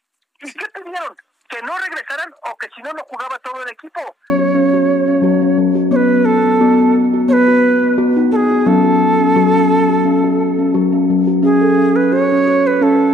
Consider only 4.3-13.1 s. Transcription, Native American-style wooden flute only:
4.30 5.58 C#5 medium
5.91 5.97 C#5 medium
5.96 6.26 B4 medium
6.25 6.94 A4 medium
7.29 7.34 C#5 medium
7.33 7.94 B4 loud
8.32 8.37 A4 medium
8.36 8.69 G#4 medium
8.67 10.74 A4 loud
11.44 11.97 G#4 medium
11.96 12.14 B4 medium
12.12 12.68 C#5 medium
12.67 12.84 B4 medium
12.83 13.14 A4 medium

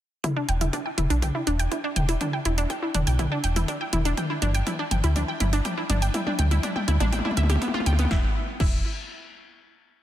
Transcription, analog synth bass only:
0.49 0.69 E1 medium
0.98 1.08 E1 medium
1.10 1.31 B1 medium
1.47 1.68 E1 medium
1.96 2.17 E1 loud
2.45 2.66 E1 medium
2.95 3.05 E1 medium
3.07 3.28 B1 medium
3.44 3.64 E1 medium
3.93 4.14 E1 loud
4.42 4.63 G1 loud
4.91 5.02 G1 medium
5.04 5.24 D2 medium
5.40 5.61 G1 medium
5.90 6.10 G1 loud
6.39 6.59 D2 loud
6.88 6.98 D2 medium
7.00 7.21 A1 medium
7.37 7.58 D2 medium
7.86 8.07 D2 medium
8.11 8.25 E1 loud
8.60 8.83 E1 loud

